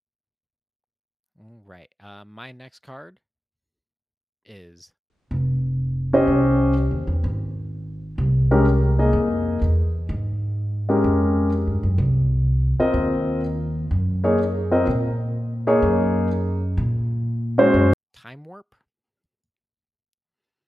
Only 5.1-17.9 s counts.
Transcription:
5.31 F1
6.13 C#4 G4 C5 D#5
6.27 C2
6.91 D#2
7.07 E2
7.24 G#1
8.18 C2
8.51 G#3 C#4 G4 A#4
8.99 A#3 D#4 G#4 D#5
9.13 F2
9.62 E2
10.09 G#2
10.89 G#3 C#4 G4 A#4
11.04 F2
11.67 G2
11.83 F#2
11.98 C2
12.79 C4 F4 A#4 D#5, muted upright bass stroke
12.94 D#2
13.91 F#2
14.24 A#3 D#4 G#4 C#5
14.71 C4 F4 A#4 D#5
14.87 A#2
15.67 A#3 D#4 G#4 C#5
15.82 F#2
16.77 A#2
17.58 G#3 C#4 F#4 C5
17.74 F#2

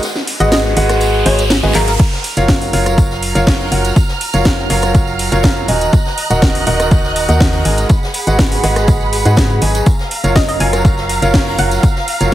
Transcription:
Already playing: riser
0.03 snare, closed hi-hat, tambourine
0.15 snare, tambourine
0.27 open hi-hat, tambourine
0.40 G#1 G#3 F#4 G#4 B4 D#5 F#5, closed hi-hat, tambourine
0.52 D#5, snare, closed hi-hat, tambourine
0.65 snare, tambourine
0.76 G#1 G#3 F#4 G#4 B4 D#5 F#5, open hi-hat, tambourine
0.89 cross-stick, snare, closed hi-hat, tambourine
1.01 closed hi-hat, tambourine
1.14 tambourine
1.26 G#1 G#3 F#4 G#4 B4 C#5 D#5 G#5, open hi-hat
1.39 closed hi-hat, tambourine
1.50 snare, closed hi-hat, tambourine
1.63 G#1 G#3 F#4 G#4 B4 D#5 G#5, tambourine
1.74 G#1 F#3 F#4 G#4 A#4 B4 D#5 F5, clap, open hi-hat, tambourine
1.88 A#4, closed hi-hat, tambourine
1.99 A#5 F6, kick, closed hi-hat, tambourine, crash
2.12 snare, tambourine
2.24 open hi-hat, tambourine
2.37 F#1 F#3 F4 F#4 A#4 C#5 F5, closed hi-hat, tambourine
2.48 kick, snare, closed hi-hat, tambourine
2.62 open hi-hat, tambourine
2.73 F#1 F#3 F4 F#4 A#4 C#5 F5, open hi-hat, tambourine
2.86 cross-stick, closed hi-hat, tambourine
2.98 kick, closed hi-hat, tambourine
3.11 snare, tambourine
3.22 open hi-hat, tambourine
3.35 F#1 F#3 F4 F#4 A#4 C#5 F5, closed hi-hat, tambourine
3.47 kick, snare, closed hi-hat, open hi-hat, tambourine
3.61 tambourine
3.72 F#1 F#3 F4 F#4 A#4 C#5 F#5, open hi-hat, tambourine
3.85 closed hi-hat, tambourine
3.96 kick, closed hi-hat, tambourine
4.09 snare, tambourine
4.21 open hi-hat, tambourine
4.33 F#1 F#3 F4 F#4 A#4 C#5 F5, closed hi-hat, tambourine
4.45 kick, snare, closed hi-hat, tambourine
4.59 snare, tambourine
4.70 F#1 F#3 F4 F#4 A#4 C#5 F5, snare, open hi-hat, tambourine
4.82 cross-stick, snare, closed hi-hat, tambourine
4.95 kick, closed hi-hat, tambourine
5.07 tambourine
5.19 open hi-hat, tambourine
5.32 F#1 F#3 F4 F#4 A#4 C#5 F5, closed hi-hat, tambourine
5.43 kick, snare, closed hi-hat, tambourine
5.57 tambourine
5.68 D#1 D#3 D#4 F#4 A#4 D#5 G#5 F#6, open hi-hat, tambourine
5.81 closed hi-hat, tambourine
5.93 kick, closed hi-hat, tambourine
6.05 snare, tambourine
6.18 open hi-hat, tambourine
6.30 D#1 D#3 D#4 F#4 A#4 D#5 F#5, closed hi-hat, tambourine
6.42 kick, snare, closed hi-hat, tambourine
6.55 open hi-hat, tambourine
6.67 D#1 D#3 D#4 F#4 A#4 D#5 F#5, open hi-hat, tambourine
6.80 cross-stick, closed hi-hat, tambourine
6.91 kick, closed hi-hat, tambourine
7.04 snare, tambourine
7.16 open hi-hat, tambourine
7.29 D#2 D#3 D#4 F#4 A#4 D#5 F#5, closed hi-hat, tambourine
7.40 kick, snare, closed hi-hat, open hi-hat, tambourine
7.53 tambourine
7.65 G#1 G#3 D#4 F#4 A#4 D#5 G#5, open hi-hat, tambourine
7.78 closed hi-hat, tambourine
7.89 G#4 F#5 B5, kick, closed hi-hat, tambourine
8.03 snare, tambourine
8.14 open hi-hat, tambourine
8.27 G#1 G#3 F#4 G#4 B4 D#5 F#5, closed hi-hat, tambourine
8.39 kick, snare, closed hi-hat, tambourine
8.52 snare, open hi-hat, tambourine
8.63 G#1 G#3 F#4 G#4 B4 D#5 F#5, cross-stick, snare, open hi-hat, tambourine
8.76 cross-stick, snare, closed hi-hat, tambourine
8.88 kick, closed hi-hat, tambourine
9.01 tambourine
9.13 open hi-hat, tambourine
9.25 G#2 G#3 F#4 G#4 B4 D#5 F#5, closed hi-hat, tambourine
9.36 kick, snare, closed hi-hat, tambourine
9.50 tambourine
9.61 G#1 F#3 F#4 G#4 B4 D#5 G#5, open hi-hat, tambourine
9.75 closed hi-hat, tambourine
9.86 F5 A#5, kick, closed hi-hat, tambourine
9.99 snare, tambourine
10.11 open hi-hat, tambourine
10.24 F#1 F#3 F4 F#4 A#4 C#5 F5, closed hi-hat, tambourine
10.36 D#5, kick, snare, closed hi-hat, tambourine
10.48 D#5, open hi-hat, tambourine
10.60 F#1 F#3 F4 F#4 A#4 C#5 F5 G#5, open hi-hat, tambourine
10.73 cross-stick, closed hi-hat, tambourine
10.85 kick, closed hi-hat, tambourine
10.97 snare, tambourine
11.09 open hi-hat, tambourine
11.22 F#1 F#3 F4 F#4 A#4 C#5 F5, closed hi-hat, tambourine
11.34 kick, snare, closed hi-hat, open hi-hat
11.47 tambourine
11.58 F#1 F#3 F4 F#4 A#4 C#5 F#5, open hi-hat, tambourine
11.71 closed hi-hat, tambourine
11.83 kick, closed hi-hat, tambourine
11.96 snare, tambourine
12.08 open hi-hat, tambourine
12.20 F#1 F#3 F4 F#4 A#4 C#5 F5, closed hi-hat, tambourine

